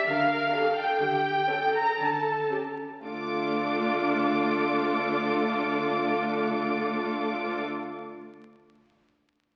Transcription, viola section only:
0.07 0.52 A#4 soft
0.53 1.00 A4 soft
1.02 1.49 G4 soft
1.50 1.99 A4 soft
2.00 2.51 A4 soft
2.51 2.59 G4 soft
3.04 7.60 A3 soft
3.04 7.60 D4 soft

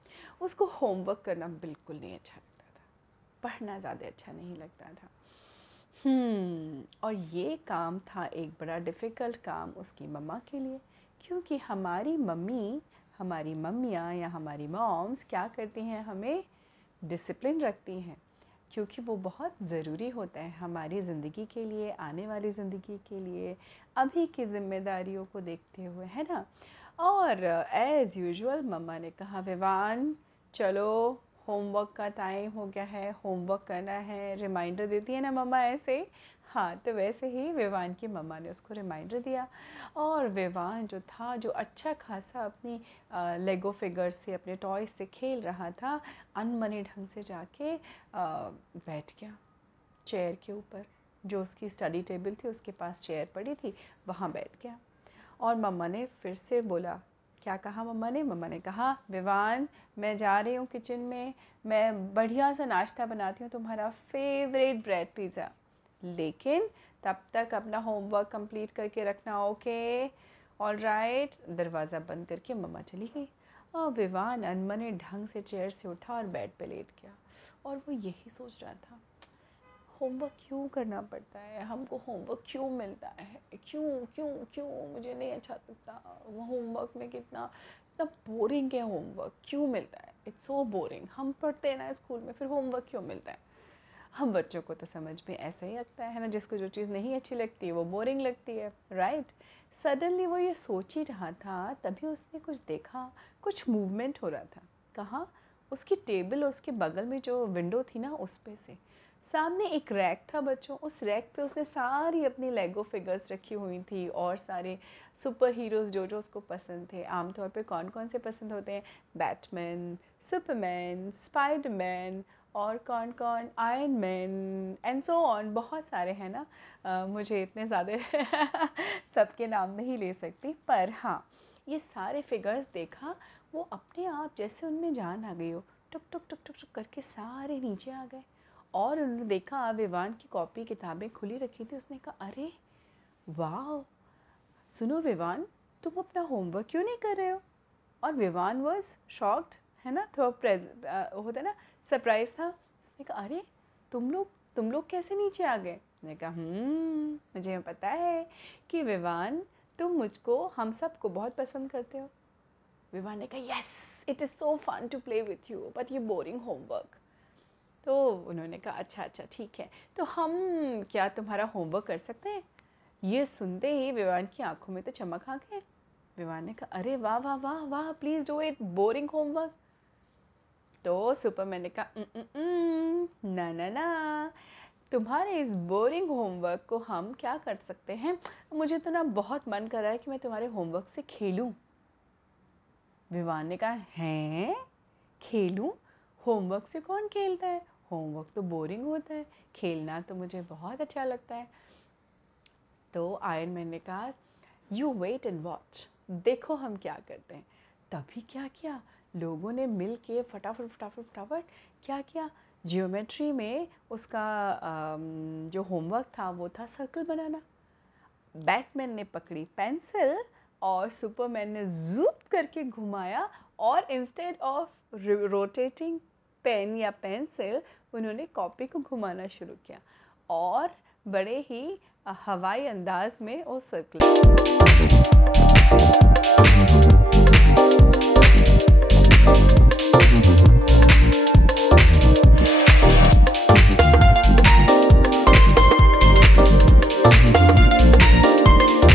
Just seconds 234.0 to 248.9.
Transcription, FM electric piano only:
234.01 234.57 D#4 medium
234.01 234.57 F4 medium
234.01 234.57 G4 medium
234.01 234.57 A#4 medium
234.01 234.57 D5 medium
234.60 234.66 D#4 medium
234.60 234.66 F4 medium
234.60 234.66 G4 medium
234.60 234.66 A#4 medium
234.60 234.66 D5 medium
235.71 235.77 D#4 medium
235.71 235.77 F4 medium
235.71 235.77 G4 medium
235.71 235.77 A#4 medium
235.71 235.77 D5 medium
236.38 236.44 A#3 medium
236.38 236.44 F4 medium
236.38 236.44 G4 medium
236.38 236.44 A4 medium
236.38 236.44 D5 loud
237.57 238.12 C4 medium
237.57 238.12 D#4 medium
237.57 238.12 G4 medium
237.57 238.12 A#4 medium
237.57 238.12 D5 medium
238.16 238.22 C4 medium
238.16 238.22 D#4 medium
238.16 238.22 G4 medium
238.16 238.22 A#4 medium
238.16 238.22 D5 medium
239.27 239.33 C4 medium
239.27 239.33 D#4 medium
239.27 239.33 G4 medium
239.27 239.33 A#4 medium
239.27 239.33 D5 medium
239.93 240.00 C4 medium
239.93 240.00 F4 medium
239.93 240.00 A4 medium
239.93 240.00 A#4 medium
239.93 240.00 D5 loud
241.71 241.77 D#4 medium
241.71 241.77 F4 medium
241.71 241.77 G4 medium
241.71 241.77 A#4 medium
241.71 241.77 D5 medium
242.82 242.89 D#4 medium
242.82 242.89 F4 medium
242.82 242.89 G4 medium
242.82 242.89 A#4 medium
242.82 242.89 D5 medium
243.49 243.55 A#3 medium
243.49 243.55 F4 medium
243.49 243.55 G4 medium
243.49 243.55 A4 medium
243.49 243.55 D5 loud
244.68 245.23 C4 medium
244.68 245.23 D#4 medium
244.68 245.23 G4 medium
244.68 245.23 A#4 medium
244.68 245.23 D5 medium
245.27 245.33 C4 medium
245.27 245.33 D#4 medium
245.27 245.33 G4 medium
245.27 245.33 A#4 medium
245.27 245.33 D5 medium
246.38 246.44 C4 medium
246.38 246.44 D#4 medium
246.38 246.44 G4 medium
246.38 246.44 A#4 medium
246.38 246.44 D5 medium
247.05 247.11 C4 loud
247.05 247.11 F4 medium
247.05 247.11 A4 medium
247.05 247.11 A#4 medium
247.05 247.11 D5 loud
248.23 248.79 D#4 medium
248.23 248.79 F4 medium
248.23 248.79 G4 medium
248.23 248.79 A#4 medium
248.23 248.79 D5 medium
248.82 248.89 D#4 medium
248.82 248.89 F4 medium
248.82 248.89 G4 medium
248.82 248.89 A#4 medium
248.82 248.89 D5 medium

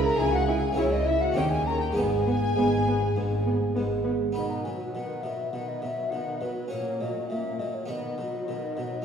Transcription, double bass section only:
0.00 0.12 C#2 loud
0.18 0.70 C#2 medium
0.77 1.29 C#2 medium
1.36 1.89 D#2 medium
1.96 2.49 G#1 medium
2.56 3.09 G#1 medium
3.16 3.69 G#1 medium
3.76 4.28 G#1 medium

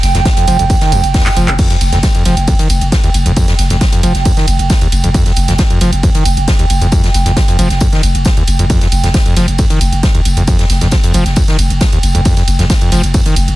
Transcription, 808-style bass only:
0.03 0.14 F1 loud
0.15 0.25 F1 medium
0.47 0.58 F1 loud
0.59 0.70 F1 medium
0.92 1.03 F1 loud
1.04 1.14 F1 medium
1.37 1.47 F1 loud
1.48 1.59 F1 medium
1.81 1.92 F1 loud
1.92 2.03 F1 medium
2.25 2.36 F1 loud
2.37 2.47 F1 medium
2.70 2.81 F1 loud
2.81 2.92 F1 medium
3.14 3.25 F1 loud
3.26 3.36 F1 medium
3.59 3.70 F1 loud
3.70 3.81 F1 medium
4.03 4.14 F1 loud
4.15 4.25 F1 medium
4.48 4.59 F1 loud
4.59 4.70 F1 medium
4.92 5.03 F1 loud
5.04 5.14 F1 medium
5.37 5.48 F1 loud
5.48 5.59 F1 medium
5.81 5.92 F1 loud
5.93 6.03 F1 medium
6.25 6.36 F1 loud
6.37 6.47 F1 medium
6.70 6.81 F1 loud
6.81 6.92 F1 medium
7.14 7.25 F1 loud
7.26 7.36 F1 medium
7.59 7.70 F1 loud
7.70 7.81 F1 medium
8.03 8.14 F1 loud
8.15 8.25 F1 medium
8.48 8.59 F1 loud
8.59 8.70 F1 medium
8.92 9.03 F1 loud
9.04 9.14 F1 medium
9.36 9.47 F1 loud
9.48 9.59 F1 medium
9.81 9.92 F1 loud
9.92 10.03 F1 medium
10.25 10.36 F1 loud
10.37 10.47 F1 medium
10.70 10.81 F1 loud
10.81 10.92 F1 medium
11.14 11.25 F1 loud
11.26 11.36 F1 medium
11.59 11.70 F1 loud
11.70 11.81 F1 medium
12.03 12.14 F1 loud
12.15 12.25 F1 medium
12.48 12.59 F1 loud
12.59 12.70 F1 medium
12.92 13.03 F1 loud
13.04 13.14 F1 medium
13.37 13.48 F1 loud
13.48 13.56 F1 medium

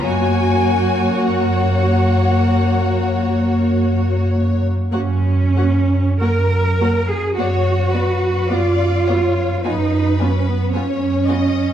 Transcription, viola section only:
0.04 4.70 A#3 medium
0.04 4.70 F#4 medium
4.92 5.00 A#3 medium
4.92 5.00 F#4 medium
5.57 5.65 A#3 soft
5.57 5.65 F#4 soft
6.20 6.28 A#3 soft
6.20 6.28 F#4 soft
6.80 6.89 A#3 soft
6.80 6.88 F#4 soft
7.37 7.46 B3 medium
7.37 7.45 F#4 soft
7.94 8.02 B3 soft
7.94 8.02 F#4 soft
8.50 8.58 B3 medium
8.50 8.58 F#4 medium
9.09 9.17 B3 soft
9.09 9.17 F#4 soft
9.65 9.73 B3 medium
9.65 9.73 F4 medium
10.20 10.28 B3 soft
10.20 10.28 F4 soft
10.75 10.83 B3 soft
10.75 10.83 F4 soft
11.29 11.37 B3 soft
11.29 11.37 F4 soft

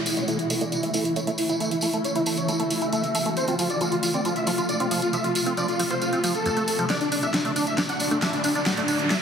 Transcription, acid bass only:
0.17 0.24 E4 medium
0.28 0.38 A3 medium
0.50 0.54 A3 medium
0.61 0.65 A3 loud
0.83 0.90 E4 medium
0.94 1.04 A3 medium
1.16 1.20 A3 medium
1.27 1.31 A3 medium
1.49 1.56 E4 medium
1.60 1.70 A3 medium
1.82 1.86 A3 medium
1.94 1.98 A3 loud
2.16 2.22 E4 medium
2.27 2.37 A3 medium
2.49 2.53 A3 medium
2.60 2.64 A3 loud
2.82 2.88 E4 medium
2.93 3.03 A3 medium
3.15 3.19 A3 medium
3.26 3.30 A3 loud
3.48 3.55 C4 medium
3.59 3.69 F3 medium
3.81 3.85 F3 medium
3.92 3.96 F4 loud
4.14 4.21 C4 medium
4.25 4.35 F3 medium
4.47 4.51 F3 medium
4.58 4.62 F4 loud
4.80 4.87 C4 medium
4.91 5.01 F3 medium
5.13 5.17 F3 medium
5.24 5.28 F4 loud
5.46 5.53 C4 medium
5.57 5.68 F3 medium
5.79 5.84 F3 medium
5.91 5.95 F4 loud
6.13 6.19 C4 medium
6.24 6.34 F3 medium
6.46 6.50 F2 medium
6.57 6.63 A3 medium
6.79 6.86 F3 loud
6.90 7.00 D4 medium
7.12 7.16 D4 medium
7.23 7.27 D4 loud
7.45 7.52 A3 medium
7.56 7.66 D4 medium
7.78 7.82 D4 medium
7.89 7.93 D4 loud
8.11 8.18 A3 medium
8.22 8.32 D4 medium
8.44 8.48 D4 medium
8.55 8.59 D4 loud
8.77 8.84 A3 medium
8.88 8.99 D4 medium
9.10 9.14 D4 medium

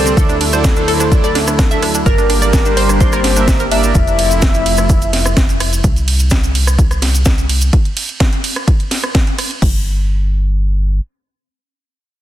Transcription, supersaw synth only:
0.00 0.13 G3 loud
0.00 0.13 C4 medium
0.00 0.13 D4 medium
0.00 0.13 C5 medium
0.00 0.13 D5 loud
0.17 0.36 F#3 medium
0.17 0.36 D4 medium
0.17 0.36 E4 medium
0.17 0.36 A4 medium
0.17 0.36 D5 medium
0.53 0.72 F#3 loud
0.53 0.72 D4 medium
0.53 0.72 E4 medium
0.53 0.72 A4 medium
0.53 0.72 D5 loud
0.77 1.09 F#3 medium
0.77 1.09 D4 medium
0.77 1.09 E4 medium
0.77 1.09 A4 medium
0.77 1.09 C5 loud
1.12 1.31 F#3 medium
1.12 1.31 D4 medium
1.12 1.31 E4 medium
1.12 1.31 A4 medium
1.12 1.31 D5 medium
1.71 1.83 F#3 medium
1.71 1.83 D4 medium
1.71 1.83 E4 medium
1.71 1.83 A4 medium
1.71 1.83 E5 loud
2.06 2.25 G3 medium
2.06 2.25 A#3 medium
2.06 2.25 D4 medium
2.06 2.25 A#4 medium
2.06 2.25 D5 medium
2.42 2.61 G3 medium
2.42 2.61 A#3 medium
2.42 2.61 D4 medium
2.42 2.61 A#4 medium
2.42 2.61 D5 loud
2.66 2.98 G3 medium
2.66 2.98 A#3 medium
2.66 2.98 D4 medium
2.66 2.98 A#4 medium
2.66 2.98 C5 loud
3.01 3.20 G3 medium
3.01 3.20 A#3 medium
3.01 3.20 D4 medium
3.01 3.20 A#4 medium
3.01 3.20 D5 loud
3.37 3.55 G3 medium
3.37 3.55 A#3 medium
3.37 3.55 D4 medium
3.37 3.55 A#4 medium
3.37 3.55 E5 loud
3.72 3.91 G3 loud
3.72 3.91 A#3 medium
3.72 3.91 D4 medium
3.72 3.91 A#4 medium
3.72 3.91 D5 loud

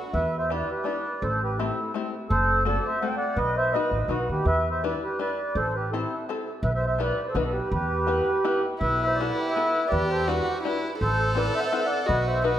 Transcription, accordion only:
0.13 0.37 B4 medium
0.13 0.36 E5 loud
0.38 0.50 C5 medium
0.38 0.51 E5 medium
0.49 0.69 B4 medium
0.49 0.70 D5 medium
0.71 0.86 G4 medium
0.71 0.84 B4 medium
0.85 1.19 B4 medium
0.85 1.23 D5 medium
1.22 1.40 A4 medium
1.22 1.42 C5 loud
1.43 1.58 G4 medium
1.43 1.60 B4 medium
1.58 1.91 E4 medium
1.58 1.92 A4 medium
2.29 2.63 A4 medium
2.29 2.64 C5 loud
2.66 2.84 A4 medium
2.66 2.87 D5 medium
2.86 2.99 C5 medium
2.86 3.03 E5 loud
3.01 3.08 C5 medium
3.01 3.09 F#5 loud
3.07 3.16 G5 medium
3.16 3.36 D5 medium
3.16 3.39 F#5 medium
3.37 3.55 B4 medium
3.37 3.58 D#5 loud
3.57 3.73 C5 medium
3.57 3.75 E5 loud
3.72 4.07 B4 medium
3.72 4.11 D#5 medium
4.09 4.28 F#4 medium
4.09 4.29 B4 medium
4.30 4.46 G4 medium
4.30 4.45 B4 medium
4.46 4.69 B4 medium
4.46 4.69 E5 loud
4.70 4.82 C5 medium
4.70 4.83 E5 medium
4.82 5.01 B4 medium
4.82 5.01 D5 medium
5.03 5.19 G4 medium
5.03 5.19 B4 medium
5.21 5.54 B4 medium
5.21 5.57 D5 medium
5.55 5.74 A4 medium
5.55 5.76 C5 loud
5.75 5.91 G4 medium
5.75 5.90 B4 medium
5.91 6.26 E4 medium
5.91 6.25 A4 medium
6.63 6.70 B4 loud
6.63 6.67 E5 loud
6.69 6.73 E5 loud
6.74 6.86 C5 medium
6.74 6.85 E5 loud
6.86 6.99 C5 medium
6.86 7.00 E5 loud
6.99 7.27 B4 medium
6.99 7.25 D5 medium
7.27 7.37 A4 medium
7.27 7.36 C5 medium
7.36 7.44 F#4 medium
7.36 7.44 B4 medium
7.44 7.52 A4 medium
7.49 7.71 G4 medium
7.49 7.69 B4 medium
7.70 8.62 G4 medium
7.70 8.60 B4 loud
8.79 9.05 B4 medium
8.79 9.02 E5 loud
9.03 9.18 C5 medium
9.03 9.18 E5 loud
9.15 9.37 D5 medium
9.19 9.32 B4 medium
9.34 9.54 G4 medium
9.34 9.52 B4 medium
9.50 9.88 B4 medium
9.50 9.90 E5 medium
9.88 10.10 B4 medium
9.88 10.10 D5 loud
10.10 10.27 A4 medium
10.10 10.28 C5 medium
10.27 10.62 G4 medium
10.27 10.61 B4 medium
11.00 11.35 A4 medium
11.00 11.38 C5 loud
11.36 11.55 B4 medium
11.36 11.54 D5 medium
11.55 11.60 C5 medium
11.55 11.60 E5 loud
11.59 11.64 F#5 loud
11.65 11.71 C5 medium
11.65 11.73 E5 loud
11.72 11.80 C5 medium
11.72 11.80 F#5 medium
11.78 11.87 E5 medium
11.85 12.07 D5 medium
11.85 12.08 F#5 loud
12.06 12.26 B4 medium
12.06 12.28 D#5 loud
12.27 12.43 C5 medium
12.27 12.45 E5 medium
12.44 12.58 B4 medium
12.44 12.58 D#5 medium

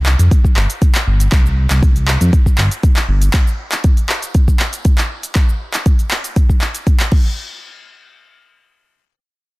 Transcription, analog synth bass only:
0.00 0.16 C2 loud
0.19 0.29 F2 loud
0.56 0.67 G1 medium
1.07 1.28 G1 loud
1.32 1.67 C2 loud
1.71 2.17 C2 medium
2.21 2.31 F2 loud
2.58 2.69 G1 medium
3.08 3.29 G1 medium

